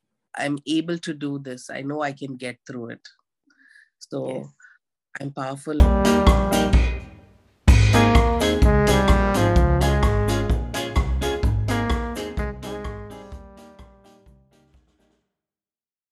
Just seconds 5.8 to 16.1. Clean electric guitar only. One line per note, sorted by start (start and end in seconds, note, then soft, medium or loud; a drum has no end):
6.05 6.16 A#3 medium
6.05 6.17 D#4 medium
6.05 6.17 G4 medium
6.53 6.64 A#3 medium
6.53 6.64 D#4 medium
6.53 6.65 G4 medium
7.94 8.05 C4 medium
7.94 8.05 D#4 medium
7.94 8.06 G#4 medium
8.41 8.52 C4 medium
8.41 8.52 D#4 medium
8.41 8.53 G#4 loud
8.63 muted clean electric guitar stroke soft
8.88 8.99 C4 medium
8.88 8.99 D#4 medium
8.88 9.00 G#4 loud
9.35 9.46 C4 medium
9.35 9.46 D#4 medium
9.35 9.47 G#4 medium
9.81 9.92 C#4 medium
9.81 9.93 F4 medium
9.81 9.93 G#4 medium
10.28 10.39 C#4 medium
10.28 10.40 F4 medium
10.28 10.40 G#4 medium
10.75 10.86 C#4 medium
10.75 10.87 F4 medium
10.75 10.87 G#4 medium
11.21 11.33 C#4 medium
11.21 11.33 F4 medium
11.21 11.34 G#4 loud
11.69 11.80 C4 medium
11.69 11.81 D#4 medium
11.69 11.81 G#4 medium
12.16 12.27 C4 medium
12.16 12.28 D#4 medium
12.16 12.28 G#4 medium
12.37 muted clean electric guitar stroke soft
12.62 12.74 C4 medium
12.62 12.75 D#4 loud
12.62 12.75 G#4 loud
13.10 13.22 C4 medium
13.10 13.22 D#4 medium
13.10 13.22 G#4 medium
13.57 13.68 A#3 medium
13.57 13.69 D#4 medium
13.57 13.69 G4 medium
14.04 14.16 A#3 medium
14.04 14.16 D#4 medium
14.04 14.16 G4 medium
14.52 14.63 A#3 loud
14.52 14.64 D#4 medium
14.52 14.64 G4 loud
14.99 15.10 A#3 medium
14.99 15.11 D#4 medium
14.99 15.11 G4 medium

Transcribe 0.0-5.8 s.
I'm able to do this. I know I can get through it. So Yes. I'm powerful.